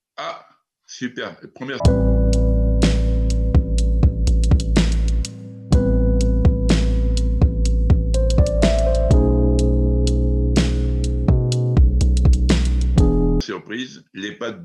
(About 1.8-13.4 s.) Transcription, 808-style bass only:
X:1
M:4/4
L:1/16
Q:1/4=62
K:Am
V:1 name="808-style bass" clef=bass
A,,,6- A,,, A,,,2 A,,, A,,, A,,,3 z2 | A,,,3 A,,,4 A,,,2 A,,,2 A,,,3 B,,,2- | B,,,6- B,,, B,,2 B,,, B,,, B,,,3 E,,,2 |]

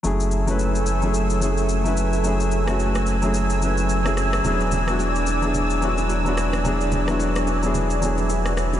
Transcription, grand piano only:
X:1
M:4/4
L:1/16
Q:"Swing 16ths" 1/4=109
K:F#m
V:1 name="Grand piano"
[F,A,CEG]2 z [F,A,CEB]3 z [F,A,CEG]2 z [F,A,CEG]2 z [F,A,CEB]2 z | [F,A,CEG]2 z [F,A,CEF]3 z [F,A,CEG]2 z [F,A,CEB]2 z [F,A,CEG]2 z | [F,B,DEG]2 z [F,B,DEF]3 z [F,B,DEG]2 z [F,B,DEF]2 z [F,B,DEF]2 z | [F,B,DEG]2 z [F,B,DEF]3 z [F,B,DEG]2 z [F,B,DEGg]2 [DGe] [FB] [Gc] [FB] |]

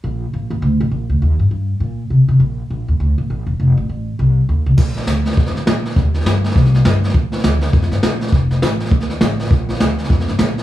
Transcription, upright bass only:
X:1
M:4/4
L:1/8
Q:"Swing" 1/4=203
K:Bb
V:1 name="Upright bass" clef=bass
B,,,2 B,,, E,, D,, B,,, B,,, D,, | E,, G,, G,,2 B,,2 C, C, | B,,,2 B,,, E,, D,, B,,, B,,, =E,,, | F,,, A,,, A,,,2 C,,2 E,, C,, |
B,,,2 D,,2 F,, G,, B,,2 | E,,2 G,,2 C,,2 G,,2 | B,,,2 D,,2 F,, G,, B,,2 | F,,,2 A,,,2 E,,2 A,,,2 |
B,,,2 D,,2 F,, G,, B,,2 |]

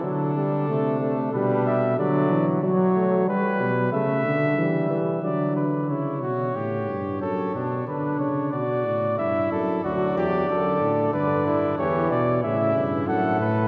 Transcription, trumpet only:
X:1
M:3/4
L:1/8
Q:1/4=92
K:Dmix
V:1 name="Trumpet"
D4 D2 | z6 | z6 | E F G2 A D |
D2 F2 E2 | F G A2 B E | G z E2 A2 |]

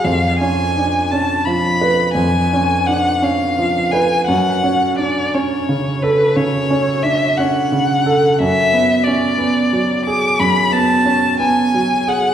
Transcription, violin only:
X:1
M:12/8
L:1/8
Q:3/8=58
K:F#m
V:1 name="Violin"
^e g2 a b2 g2 f e2 g | f2 d c2 B c2 e f3 | e2 d3 d' b a2 g2 f |]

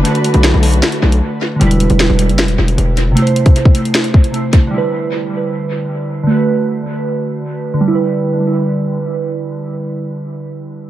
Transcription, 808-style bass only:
X:1
M:4/4
L:1/16
Q:1/4=154
K:Em
V:1 name="808-style bass" clef=bass
z3 B,,,2 B,,,3 z2 B,,,2 z4 | E,,,3 E,,,2 E,,,2 F,,,3/2 E,,,3/2 E,,,2 E,,,3 G,,, | z16 | z16 |
z16 | z16 | z16 |]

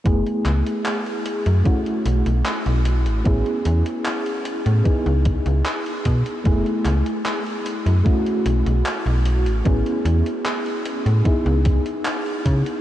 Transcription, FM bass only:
X:1
M:4/4
L:1/16
Q:1/4=75
K:F#dor
V:1 name="FM bass" clef=bass
F,,, z C,, z4 F,, z2 B,,, B,,, z B,,,2 A,,, | A,,, z E,, z4 A,, z C,,2 C,, z2 B,, z | F,,, z C,, z4 F,, z2 B,,, B,,, z B,,,2 A,,, | A,,, z E,, z4 A,, z C,,2 z3 C, z |]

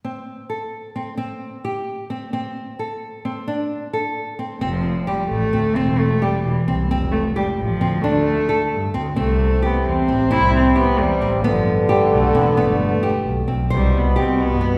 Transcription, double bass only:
X:1
M:5/8
L:1/16
Q:1/4=132
K:C
V:1 name="Double bass" clef=bass
z8 z2 | z8 z2 | z8 z2 | z8 z2 |
F,,,6 A,,,2 D,, z | E,,,6 E,,,2 C,, z | F,,,6 A,,,2 D,, z | D,,6 G,,2 D,, z |
C,,6 E,,2 A,,, z | C,,6 E,,2 A,,, z | G,,,6 B,,,2 E,,, z | G,,,6 B,,,2 B,,, z |
C,,2 z2 C,,2 z G,,2 z |]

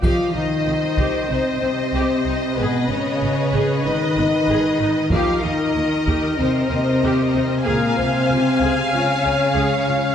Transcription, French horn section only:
X:1
M:4/4
L:1/8
Q:1/4=95
K:Cphr
V:1 name="French horn section"
F E3 C C3 | _C D3 E4 | F E3 C C3 | B, C3 D4 |]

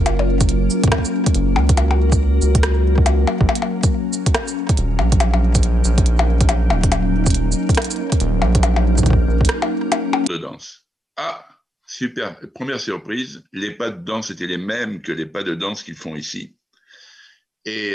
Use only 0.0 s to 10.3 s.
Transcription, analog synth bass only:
X:1
M:4/4
L:1/16
Q:"Swing 16ths" 1/4=140
K:Ebm
V:1 name="Analog synth bass" clef=bass
G,,,6 z6 G,,,2 D,,2- | D,,6 D,,8 z B,,, | z12 E,,,2 B,,,2- | B,,,6 B,,,8 E,,,2- |
E,,,6 z6 E,,,2 B,,,2- | B,,,6 B,,,2 z8 |]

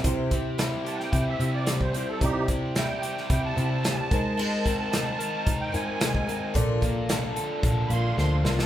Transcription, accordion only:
X:1
M:4/4
L:1/16
Q:1/4=111
K:Cmix
V:1 name="Accordion"
z6 a [^fg]2 e2 d2 c2 A | [_EG]2 z2 g4 g a4 [_a=a]3- | [_a=a]3 a6 g _a6 | z8 z2 [=bc']2 c'2 c' a |]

